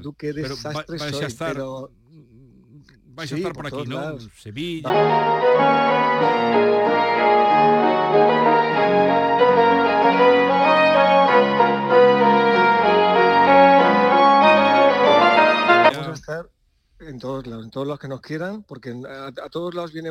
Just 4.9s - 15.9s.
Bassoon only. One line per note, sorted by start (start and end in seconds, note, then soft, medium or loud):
4.94 5.01 G#3 medium
5.10 5.41 A#3 medium
5.42 5.57 B3 medium
5.59 5.92 C#4 medium
5.90 6.24 B3 medium
6.22 6.56 A#3 medium
6.55 6.89 G#3 medium
6.87 7.18 A#3 medium
7.19 7.80 G#3 medium
7.82 8.13 F#3 medium
8.13 8.31 G#3 medium
8.30 8.45 B3 medium
8.46 8.60 A#3 medium
8.77 9.11 G#3 medium
9.09 9.42 A#3 medium
9.40 9.55 B3 medium
9.57 9.89 A#3 medium
9.87 10.03 G#3 medium
10.04 10.10 A#3 medium
10.19 10.51 B3 medium
10.50 10.67 C#4 medium
10.65 10.98 D#4 medium
10.96 11.27 C#4 medium
11.28 11.42 B3 medium
11.59 11.73 A#3 medium
11.91 12.23 B3 medium
12.21 12.85 A#3 loud
12.84 13.14 G#3 medium
13.15 13.46 A#3 loud
13.47 13.78 C#4 loud
13.79 14.13 B3 medium
14.11 14.44 C#4 loud
14.42 14.60 D#4 loud
14.58 14.92 C#4 loud
14.90 15.06 B3 medium
15.06 15.21 D4 loud
15.21 15.28 F4 medium
15.37 15.51 D#4 medium
15.68 15.83 F4 loud
15.84 15.90 D#4 loud